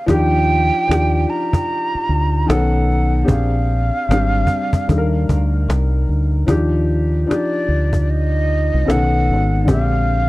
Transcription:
0.06 0.70 D#2 loud
0.06 0.62 F3 loud
0.06 0.63 D4 medium
0.06 0.63 D#4 medium
0.06 0.64 G4 loud
0.06 cajon bass loud
0.11 1.31 G5 loud
0.50 cajon slap soft
0.87 1.25 D#2 medium
0.87 1.96 F3 medium
0.87 1.97 D4 medium
0.87 1.97 D#4 medium
0.87 1.98 G4 medium
0.87 cajon slap loud
1.29 2.50 A#5 medium
1.29 cajon slap soft
1.53 cajon bass loud
1.70 cajon slap soft
1.95 muted fingered electric bass stroke soft
2.09 2.45 D2 medium
2.09 cajon slap soft
2.46 3.25 B1 loud
2.46 3.16 D#3 medium
2.46 3.16 B3 medium
2.46 3.17 C#4 medium
2.46 3.17 A4 medium
2.46 3.29 F#5 medium
2.46 cajon slap loud
2.92 cajon slap soft
3.25 3.90 A#1 loud
3.25 3.82 C4 medium
3.25 3.83 D4 medium
3.25 3.81 G4 medium
3.25 3.83 G#4 medium
3.25 cajon bass loud
3.30 5.65 F5 loud
3.70 cajon slap soft
3.96 cajon slap soft
4.09 4.45 G#1 medium
4.09 4.86 G3 medium
4.09 4.89 C4 medium
4.09 4.88 D4 medium
4.09 cajon slap medium
4.13 4.91 G4 medium
4.47 cajon bass medium
4.73 cajon bass loud
4.88 5.25 D#2 loud
4.88 6.18 G3 medium
4.88 6.19 D4 medium
4.88 6.19 D#4 medium
4.88 4.98 A4 medium
4.88 cajon bass loud
4.98 6.23 A#4 medium
5.29 5.65 D2 medium
5.29 cajon bass medium
5.68 6.04 C2 medium
5.68 cajon slap loud
6.09 6.45 D2 medium
6.09 cajon slap soft
6.47 7.24 D#2 loud
6.47 7.02 F3 medium
6.47 7.03 D4 medium
6.47 7.04 D#4 medium
6.47 7.04 G4 loud
6.47 cajon bass loud
6.90 cajon slap soft
7.26 8.35 F3 medium
7.26 8.36 D4 medium
7.26 8.37 D#4 medium
7.26 8.37 G4 medium
7.30 8.12 D5 medium
7.30 cajon slap medium
7.68 8.70 D2 medium
7.68 cajon slap soft
7.93 cajon bass medium
8.10 8.92 D#5 loud
8.10 cajon slap soft
8.49 cajon slap soft
8.74 8.87 C2 medium
8.84 9.31 B1 medium
8.84 8.95 C#3 medium
8.84 9.55 B3 medium
8.84 9.56 C#4 medium
8.84 9.57 A4 medium
8.90 9.58 D#3 medium
8.90 9.70 F#5 loud
8.90 cajon slap medium
9.29 9.68 G#1 medium
9.29 cajon slap soft
9.65 10.28 A#1 medium
9.65 10.21 D3 medium
9.65 10.22 G#3 medium
9.65 10.23 C4 medium
9.65 10.23 G4 medium
9.65 cajon bass loud
9.71 10.28 F5 loud
10.10 cajon slap soft

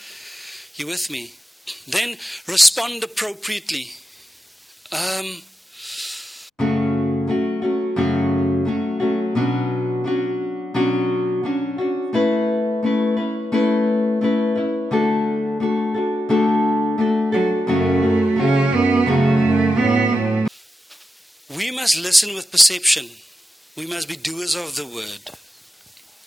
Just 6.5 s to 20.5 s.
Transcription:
6.59 7.28 F#2 medium
6.59 7.28 C#3 medium
6.59 7.27 F#3 medium
6.59 7.27 A3 medium
6.59 7.29 C#4 medium
6.59 7.30 F#4 medium
7.27 7.62 F#3 medium
7.27 7.63 A3 soft
7.27 7.62 C#4 medium
7.27 7.61 F#4 medium
7.62 7.96 F#3 soft
7.62 7.97 A3 soft
7.62 7.97 C#4 soft
7.62 7.97 F#4 soft
7.96 8.66 F#2 medium
7.96 8.66 C#3 medium
7.96 8.65 F#3 medium
7.96 8.65 A3 medium
7.96 8.67 C#4 medium
7.96 8.68 F#4 medium
8.65 9.01 F#3 soft
8.65 9.01 A3 medium
8.65 9.00 C#4 medium
8.65 8.99 F#4 medium
9.00 9.35 F#3 soft
9.00 9.36 A3 soft
9.00 9.36 C#4 soft
9.00 9.35 F#4 soft
9.35 10.05 B2 medium
9.35 10.03 F#3 medium
9.35 10.06 C#4 medium
9.35 10.04 D4 medium
9.35 10.06 F#4 medium
10.04 10.73 F#3 soft
10.04 10.75 C#4 medium
10.04 10.74 D4 soft
10.04 10.75 F#4 medium
10.74 11.44 B2 medium
10.74 11.42 F#3 medium
10.74 11.45 C#4 medium
10.74 11.44 D4 medium
10.74 11.45 F#4 medium
11.43 11.78 F#3 soft
11.43 11.79 C#4 medium
11.43 11.79 D4 medium
11.43 11.77 F#4 medium
11.78 12.12 C#4 soft
11.78 12.13 D4 soft
11.78 12.13 F#4 soft
12.13 12.82 A3 medium
12.13 12.83 C#4 medium
12.13 12.83 E4 medium
12.13 12.84 B4 medium
12.83 13.17 A3 soft
12.83 13.18 C#4 medium
12.83 13.17 E4 medium
12.83 13.15 B4 medium
13.17 13.51 C#4 soft
13.17 13.52 E4 soft
13.17 13.52 B4 soft
13.52 14.21 A3 medium
13.52 14.21 C#4 medium
13.52 14.22 E4 medium
13.52 14.22 B4 medium
14.21 14.56 A3 medium
14.21 14.57 C#4 medium
14.21 14.56 E4 medium
14.21 14.54 B4 medium
14.55 14.92 C#4 soft
14.55 14.91 E4 soft
14.55 14.91 B4 soft
14.91 15.60 D3 medium
14.91 15.60 A3 medium
14.91 15.60 D4 medium
14.91 15.62 F#4 medium
14.91 15.63 A4 medium
15.60 15.95 A3 medium
15.60 15.95 D4 soft
15.60 15.95 F#4 medium
15.60 15.93 A4 medium
15.94 16.29 D4 soft
15.94 16.29 F#4 soft
15.94 16.29 A4 soft
16.29 16.99 D3 medium
16.29 16.97 A3 medium
16.29 16.98 D4 medium
16.29 17.00 F#4 medium
16.29 17.00 A4 medium
16.98 17.33 A3 medium
16.98 17.34 D4 medium
16.98 17.33 F#4 medium
16.98 17.31 A4 medium
17.32 17.50 F#3 medium
17.32 17.68 D4 soft
17.32 17.68 F#4 soft
17.32 17.68 A4 medium
17.67 18.02 F#2 medium
17.67 18.25 F#2 medium
17.67 18.03 C#3 medium
17.67 18.03 F#3 medium
17.67 18.03 A3 medium
17.67 18.41 A3 medium
17.67 18.02 C#4 medium
17.67 18.01 F#4 medium
18.02 18.35 F#3 soft
18.02 18.36 A3 soft
18.02 18.37 C#4 soft
18.02 18.37 F#4 soft
18.36 18.66 C#3 medium
18.36 19.07 F#3 soft
18.36 19.06 A3 soft
18.36 19.07 C#4 medium
18.36 18.75 C#4 medium
18.36 19.08 F#4 medium
18.72 19.01 F#2 medium
18.72 19.10 B3 medium
19.06 19.76 F#2 medium
19.06 19.76 C#3 medium
19.06 19.36 C#3 medium
19.06 19.75 F#3 medium
19.06 19.76 A3 medium
19.06 19.79 A3 medium
19.06 19.77 C#4 medium
19.06 19.78 F#4 medium
19.42 19.71 F#2 medium
19.75 20.05 A2 medium
19.75 20.46 F#3 soft
19.75 20.46 A3 medium
19.75 20.15 B3 medium
19.75 20.47 C#4 soft
19.75 20.47 F#4 medium
20.12 20.40 A2 medium
20.12 20.47 A3 medium

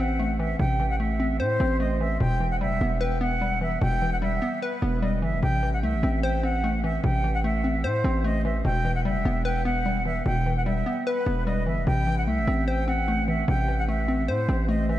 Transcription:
0.00 0.55 A1 loud
0.00 0.19 E3 medium
0.00 0.18 A3 medium
0.00 1.00 C4 medium
0.00 0.80 C5 loud
0.00 0.37 F#5 medium
0.20 0.99 A3 medium
0.39 0.78 E3 medium
0.39 0.57 E5 medium
0.59 1.41 A1 loud
0.59 1.60 C3 medium
0.59 0.88 G5 loud
0.80 1.80 E3 medium
0.90 0.98 F#5 loud
1.00 1.79 A3 medium
1.00 1.38 E5 medium
1.20 1.59 C4 medium
1.40 1.59 A2 loud
1.40 2.20 C5 loud
1.40 1.78 C5 medium
1.60 2.18 A1 loud
1.60 2.21 C4 medium
1.80 2.20 A3 medium
1.80 1.98 D#5 medium
2.00 2.21 E3 medium
2.00 2.18 E5 medium
2.20 2.62 E1 loud
2.20 3.21 B2 loud
2.20 2.49 G5 loud
2.40 3.41 E3 medium
2.51 2.60 F#5 medium
2.61 2.73 F#1 loud
2.61 3.40 G3 medium
2.61 2.99 E5 medium
2.71 2.80 E1 loud
2.81 3.78 E1 loud
2.81 3.20 B3 medium
3.01 4.02 B4 loud
3.01 3.19 G5 medium
3.21 4.22 B3 medium
3.21 3.59 F#5 medium
3.41 4.21 G3 medium
3.61 4.01 E3 medium
3.61 3.79 E5 medium
3.81 4.40 E1 loud
3.81 4.82 B2 medium
3.81 4.11 G5 loud
4.02 5.03 E3 medium
4.13 4.21 F#5 medium
4.22 5.01 G3 medium
4.22 4.60 E5 medium
4.42 4.81 B3 medium
4.62 5.00 B4 medium
4.62 5.43 B4 loud
4.82 5.24 E1 loud
4.82 5.43 B3 medium
5.02 5.43 G3 loud
5.02 5.20 D#5 medium
5.22 5.35 G1 loud
5.22 5.43 E3 medium
5.22 5.40 E5 medium
5.33 5.42 E1 loud
5.43 5.84 A1 loud
5.43 6.43 C3 loud
5.43 5.72 G5 loud
5.63 6.63 E3 medium
5.74 5.82 F#5 medium
5.83 5.95 C2 loud
5.83 6.63 A3 medium
5.83 6.21 E5 medium
5.94 6.03 A1 loud
6.03 7.00 A1 loud
6.03 6.42 C4 medium
6.23 7.24 C5 loud
6.23 6.41 G5 medium
6.43 7.44 C4 medium
6.43 6.81 F#5 medium
6.64 7.43 A3 medium
6.84 7.23 E3 medium
6.84 7.01 E5 medium
7.04 7.86 A1 loud
7.04 8.05 C3 medium
7.04 7.33 G5 loud
7.24 8.25 E3 medium
7.34 7.43 F#5 medium
7.44 8.23 A3 medium
7.44 7.82 E5 medium
7.64 8.04 C4 medium
7.84 8.03 A2 loud
7.84 8.65 C5 loud
7.84 8.22 C5 medium
8.04 8.62 A1 loud
8.04 8.65 C4 medium
8.24 8.65 A3 medium
8.24 8.42 D#5 medium
8.45 8.65 E3 medium
8.45 8.62 E5 medium
8.65 9.07 E1 loud
8.65 9.66 B2 loud
8.65 8.94 G5 loud
8.85 9.86 E3 medium
8.95 9.04 F#5 medium
9.05 9.17 F#1 loud
9.05 9.85 G3 medium
9.05 9.43 E5 medium
9.16 9.25 E1 loud
9.25 10.22 E1 loud
9.25 9.64 B3 medium
9.45 10.46 B4 loud
9.45 9.63 G5 medium
9.65 10.66 B3 medium
9.65 10.03 F#5 medium
9.86 10.65 G3 medium
10.06 10.45 E3 medium
10.06 10.23 E5 medium
10.26 10.84 E1 loud
10.26 11.27 B2 medium
10.26 10.55 G5 loud
10.46 11.47 E3 medium
10.57 10.65 F#5 medium
10.66 11.46 G3 medium
10.66 11.04 E5 medium
10.86 11.25 B3 medium
11.06 11.44 B4 loud
11.06 11.87 B4 loud
11.26 11.68 E1 loud
11.26 11.87 B3 medium
11.47 11.87 G3 loud
11.47 11.64 D#5 medium
11.66 11.79 G1 loud
11.66 11.87 E3 medium
11.66 11.84 E5 medium
11.77 11.86 E1 loud
11.87 12.29 A1 loud
11.87 12.88 C3 medium
11.87 12.16 G5 loud
12.07 13.08 E3 medium
12.18 12.26 F#5 medium
12.27 12.39 C2 loud
12.27 13.07 A3 medium
12.27 12.65 E5 medium
12.38 12.47 A1 loud
12.47 13.44 A1 loud
12.47 12.87 C4 medium
12.67 13.68 C5 loud
12.67 12.85 G5 medium
12.88 13.88 C4 medium
12.88 13.26 F#5 medium
13.08 13.87 A3 medium
13.28 13.67 E3 medium
13.28 13.45 E5 medium
13.48 14.30 A1 loud
13.48 14.49 C3 medium
13.48 13.77 G5 loud
13.68 14.69 E3 medium
13.79 13.87 F#5 medium
13.88 14.67 A3 medium
13.88 14.26 E5 medium
14.08 14.48 C4 medium
14.28 14.48 A2 loud
14.28 14.99 C5 loud
14.28 14.66 C5 medium
14.49 14.99 A1 loud
14.49 14.99 C4 medium
14.69 14.99 A3 medium
14.69 14.86 D#5 medium
14.89 14.99 E3 medium
14.89 14.99 E5 medium

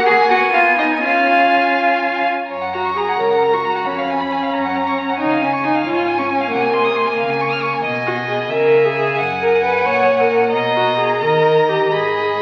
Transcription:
0.00 0.31 A#3 medium
0.00 0.32 F#5 medium
0.06 0.14 G#4 medium
0.06 0.30 G#5 medium
0.29 1.02 B3 medium
0.29 0.52 F#4 medium
0.29 0.39 F#5 medium
0.29 1.02 G#5 medium
0.53 0.77 F4 medium
0.53 0.62 F5 medium
0.78 1.02 D#4 medium
0.78 0.87 D#5 medium
1.03 2.27 C#4 medium
1.03 2.24 F4 medium
1.03 2.25 F5 medium
1.03 2.27 G#5 medium
2.51 3.08 F#2 soft
2.51 2.64 C#5 soft
2.51 3.88 A#5 soft
2.62 2.75 F#5 soft
2.73 2.95 F#4 soft
2.73 2.87 A#5 soft
2.85 2.99 C#6 soft
2.97 3.18 G#4 soft
2.97 3.10 A#5 soft
3.09 3.22 F#5 soft
3.19 3.76 C#2 soft
3.19 3.55 A#4 medium
3.19 3.33 C#5 soft
3.31 3.45 F#5 soft
3.43 3.55 A#5 soft
3.53 3.64 F#4 soft
3.53 3.66 C#6 soft
3.64 3.88 F#4 soft
3.64 3.78 A#5 soft
3.76 3.87 F#5 soft
3.86 4.43 F2 soft
3.86 5.19 C#4 medium
3.86 4.00 C#5 soft
3.86 4.55 B5 soft
3.99 4.11 F5 soft
4.10 4.22 G#5 soft
4.21 4.33 B5 soft
4.32 4.44 G#5 soft
4.43 4.54 F5 soft
4.54 5.09 F#2 soft
4.54 4.67 C#5 soft
4.54 5.19 A#5 soft
4.65 4.77 F#5 soft
4.76 4.89 A#5 soft
4.87 5.00 C#6 soft
4.98 5.11 A#5 soft
5.10 5.19 F#5 soft
5.19 5.75 C#3 soft
5.19 5.41 D#4 medium
5.19 5.32 C#5 soft
5.19 7.80 G#5 soft
5.31 5.43 F5 soft
5.42 5.50 C#4 medium
5.42 5.54 G#5 soft
5.53 5.66 C#6 soft
5.64 5.86 D#4 medium
5.64 5.77 G#5 soft
5.75 5.88 F5 soft
5.86 6.41 G#2 soft
5.86 6.18 F4 medium
5.86 5.99 C#5 soft
5.97 6.09 F5 soft
6.08 6.20 G#5 soft
6.18 6.23 C#4 soft
6.18 6.31 C#6 soft
6.29 6.51 C#4 medium
6.29 6.42 G#5 soft
6.40 6.51 F5 soft
6.51 7.06 C3 soft
6.51 7.82 A#3 medium
6.51 6.64 F#5 soft
6.62 6.75 G#5 soft
6.73 6.86 C6 soft
6.84 6.97 D#6 soft
6.96 7.09 C6 soft
7.07 7.18 G#5 soft
7.17 7.73 C#3 medium
7.17 7.32 F5 soft
7.30 7.43 G#5 soft
7.41 7.53 C#6 soft
7.52 7.64 F6 soft
7.63 7.75 C#6 soft
7.73 7.84 G#5 soft
7.84 8.47 B2 soft
7.84 8.52 D#5 soft
7.84 8.47 G#5 soft
8.07 8.15 F#4 medium
8.29 8.50 G#4 medium
8.51 9.19 C#3 medium
8.51 8.87 A#4 medium
8.51 9.20 E5 soft
8.51 10.49 G#5 soft
8.85 8.95 G#4 medium
8.96 9.18 G#4 medium
9.18 9.85 F#2 medium
9.18 10.53 F#5 medium
9.41 9.62 A#4 medium
9.64 9.87 B4 medium
9.86 10.54 A#2 medium
9.86 10.22 C#5 medium
10.20 10.30 A#4 medium
10.31 10.53 A#4 medium
10.53 11.23 B2 medium
10.53 11.20 D#5 soft
10.53 11.93 A#5 medium
10.76 10.97 F#4 medium
10.99 11.23 G#4 medium
11.22 11.92 D#3 soft
11.22 11.70 A#4 medium
11.22 11.91 D#5 soft
11.69 11.92 G4 medium
11.92 12.42 G#2 soft
11.92 12.42 G#4 medium
11.92 12.42 D#5 soft
11.92 12.42 B5 soft

